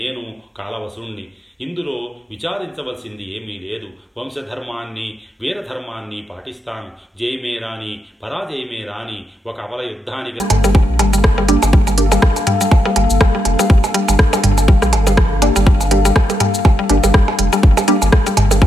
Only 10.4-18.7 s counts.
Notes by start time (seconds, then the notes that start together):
Already playing: A#3 D4 A4 F5
10.50 G1, closed hi-hat, mid tom, percussion blips
10.64 G3, percussion blips, cabasa
10.75 G3, kick, percussion blips
10.89 A#1
10.99 G1 G3, closed hi-hat, percussion blips
11.13 G3, cabasa
11.24 kick, cross-stick, percussion blips
11.38 G3, percussion blips
11.48 G3 A#3 D4 G4, closed hi-hat
11.62 G1, percussion blips, cabasa
11.73 G3, kick
11.87 G3, percussion blips, cabasa
11.98 A#3 D4 G4, closed hi-hat
12.12 G3, percussion blips, cabasa
12.22 G3, kick, cross-stick
12.36 closed hi-hat, percussion blips, cabasa
12.47 G3, closed hi-hat, mid tom
12.61 G3, cabasa
12.71 kick, percussion blips
12.85 G3, percussion blips
12.96 G1 G3, closed hi-hat, percussion blips
13.10 G1, cabasa
13.21 G1 G3, kick, cross-stick, percussion blips
13.35 G3
13.45 F1, closed hi-hat, percussion blips
13.59 G3, percussion blips, cabasa
13.70 G1 G3, kick
13.84 percussion blips, cabasa
13.94 G3, closed hi-hat
14.08 G1 G3, percussion blips, cabasa
14.19 kick, cross-stick
14.33 G3, closed hi-hat, percussion blips, cabasa
14.43 G1 G3, closed hi-hat, mid tom
14.58 percussion blips, cabasa
14.68 G3, kick
14.82 A#1 G3, cross-stick, cabasa
14.93 G1, closed hi-hat, percussion blips
15.07 G3, percussion blips, cabasa
15.17 F3, kick, cross-stick, percussion blips
15.42 A#3 D4 G4, closed hi-hat, percussion blips
15.56 G1 G3, cabasa
15.66 G3, kick
15.81 percussion blips, cabasa
15.91 G3 A#3 D4 G4, closed hi-hat
16.05 G3, cabasa
16.16 kick, cross-stick, percussion blips
16.30 G3, closed hi-hat, percussion blips, cabasa
16.40 G3, closed hi-hat, mid tom, percussion blips
16.54 cabasa
16.65 G3, kick, percussion blips
16.79 G3
16.89 G1 A#3 D4 G4, closed hi-hat, percussion blips
17.03 G1 G3, percussion blips, cabasa
17.14 G1 G3, kick, cross-stick
17.28 percussion blips
17.39 F1 G3, closed hi-hat
17.53 G3, percussion blips, cabasa
17.63 G1, kick
17.77 G3, percussion blips, cabasa
17.88 G3 A#3 D4 G4, closed hi-hat
18.02 G1, percussion blips, cabasa
18.12 G3, kick, cross-stick
18.26 G3, closed hi-hat, cabasa
18.37 G1, closed hi-hat, mid tom, percussion blips
18.51 G3, percussion blips, cabasa
18.62 G3, kick, percussion blips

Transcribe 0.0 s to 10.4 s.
నేను కాలవసుణ్ణి. ఇందులో విచారించవలసింది ఏమీ లేదు. వంశధర్మాన్ని వీరధర్మాన్ని పాటిస్తాను. జయమే రాని పరాజయమే రాని ఒక అవల యుద్ధానికి